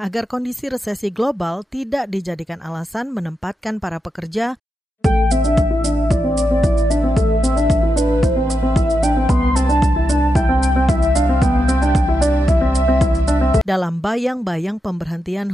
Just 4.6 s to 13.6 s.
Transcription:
5.04 9.27 A1 medium
5.04 5.21 A3 medium
5.04 9.30 A3 medium
5.04 5.33 G5 loud
5.04 kick medium
5.04 shaker soft
5.31 5.40 C4 medium
5.31 10.20 E4 medium
5.31 6.13 E5 loud
5.31 shaker medium
5.44 5.61 D4 medium
5.44 shaker soft
5.57 kick medium
5.57 shaker soft
5.71 5.79 E4 medium
5.84 6.01 D4 medium
5.84 shaker medium
6.11 6.19 E4 medium
6.11 6.37 D5 medium
6.11 kick medium
6.11 shaker soft
6.22 6.41 C4 medium
6.22 10.83 B4 medium
6.37 6.92 D5 medium
6.37 shaker soft
6.51 6.59 C4 medium
6.64 6.80 E4 medium
6.64 kick medium
6.64 shaker soft
6.78 shaker soft
6.90 6.99 D4 medium
6.90 10.36 C5 medium
6.90 7.16 E5 medium
6.90 shaker soft
7.03 7.12 C4 medium
7.17 7.33 A3 medium
7.17 7.99 E5 loud
7.17 kick medium
7.17 shaker soft
7.43 7.52 C4 medium
7.43 shaker medium
7.56 7.73 D4 medium
7.56 shaker soft
7.70 kick medium
7.70 shaker soft
7.83 7.91 E4 medium
7.96 8.13 D4 medium
7.96 8.25 B4 medium
7.96 shaker medium
8.23 8.31 E4 medium
8.23 8.51 C5 medium
8.23 kick medium
8.23 shaker soft
8.36 8.53 C4 medium
8.50 9.05 E5 loud
8.50 shaker medium
8.63 8.71 C4 medium
8.76 8.93 E4 medium
8.76 kick medium
8.76 shaker soft
8.90 shaker soft
9.03 9.11 D4 medium
9.03 9.31 G5 medium
9.03 shaker medium
9.16 9.25 C4 medium
9.29 13.51 C2 medium
9.29 9.46 B3 medium
9.29 13.61 C4 medium
9.29 9.57 C6 loud
9.29 kick medium
9.29 shaker soft
9.47 13.61 G4 medium
9.55 9.64 C4 medium
9.55 10.35 A5 loud
9.55 shaker medium
9.69 9.86 D4 medium
9.69 shaker soft
9.82 kick medium
9.82 shaker soft
9.96 10.04 E4 medium
9.96 13.61 D5 medium
10.09 10.26 D4 medium
10.09 shaker medium
10.35 10.44 E4 medium
10.35 10.90 G5 loud
10.35 kick medium
10.35 shaker soft
10.49 10.66 C4 medium
10.63 shaker medium
10.76 10.84 C4 medium
10.81 13.61 E5 medium
10.88 11.05 E4 medium
10.88 11.17 E5 medium
10.88 kick medium
10.88 shaker soft
11.02 shaker soft
11.15 11.24 D4 medium
11.15 11.43 F5 medium
11.15 shaker medium
11.29 11.37 C4 medium
11.42 11.59 B3 medium
11.42 12.21 G5 loud
11.42 kick loud
11.42 shaker soft
11.68 11.77 C4 medium
11.68 shaker medium
11.82 11.98 D4 medium
11.82 shaker soft
11.95 kick medium
11.95 shaker soft
12.08 12.17 E4 medium
12.21 12.38 D4 medium
12.21 12.50 D5 medium
12.21 shaker medium
12.48 12.56 E4 medium
12.48 13.27 E5 medium
12.48 kick medium
12.48 shaker soft
12.61 12.78 C4 medium
12.75 shaker medium
12.88 12.96 C4 medium
13.01 13.18 E4 medium
13.01 kick medium
13.01 shaker soft
13.15 shaker soft
13.28 13.36 D4 medium
13.28 13.61 E5 medium
13.28 shaker medium
13.41 13.49 C4 medium
13.54 13.61 A1 medium
13.54 13.61 A3 medium
13.54 kick medium
13.54 shaker soft

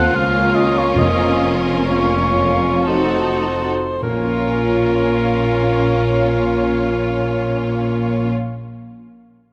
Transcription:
0.00 0.14 D#2 soft
0.00 0.15 D#2 soft
0.00 0.18 D#3 soft
0.00 0.12 A3 soft
0.00 0.18 A3 soft
0.00 0.15 C4 soft
0.00 0.17 C4 soft
0.00 0.13 F4 soft
0.00 0.66 F4 soft
0.00 2.87 F4 soft
0.00 0.11 A4 soft
0.00 0.17 A4 soft
0.00 0.17 C5 soft
0.00 0.17 F#5 medium
0.13 0.94 C#2 medium
0.13 0.95 C#2 medium
0.13 0.99 C#3 soft
0.13 0.95 A#3 soft
0.13 2.87 C#4 soft
0.13 0.95 F4 soft
0.13 2.87 A#4 soft
0.13 0.57 F5 medium
0.40 1.23 C#4 soft
0.56 0.80 D#5 medium
0.68 1.53 F4 soft
0.68 1.84 A#4 soft
0.78 0.98 C#5 soft
0.95 3.71 F1 soft
0.95 2.30 F2 soft
0.95 3.71 F2 soft
0.95 2.85 F3 soft
0.95 1.84 A#3 soft
0.95 1.84 F4 soft
0.95 1.53 D#5 medium
1.24 2.90 C#4 soft
1.54 4.22 F4 soft
1.85 2.85 A#3 soft
1.85 2.85 F4 soft
1.85 2.90 A#4 soft
1.85 2.89 C#5 medium
2.18 2.91 C#5 soft
2.51 4.36 F5 soft
2.86 6.76 F3 soft
2.86 3.52 A3 soft
2.86 3.71 D#4 soft
2.86 3.52 F#4 soft
2.86 3.70 F#4 soft
2.86 3.70 A4 soft
2.86 4.02 C5 soft
3.24 4.07 D#4 soft
3.63 4.07 F#4 soft
3.63 4.07 A4 soft
4.02 8.31 A#1 soft
4.02 8.65 A#2 soft
4.02 8.31 A#2 soft
4.02 8.30 C#4 soft
4.02 8.31 C#4 soft
4.02 8.31 F4 soft
4.02 8.32 F4 soft
4.02 8.31 A#4 soft
4.02 8.31 C#5 soft
4.09 8.72 A#3 soft
4.16 8.79 C#4 soft
4.23 8.86 F4 soft
4.30 8.93 A#4 soft
4.37 9.00 F5 soft

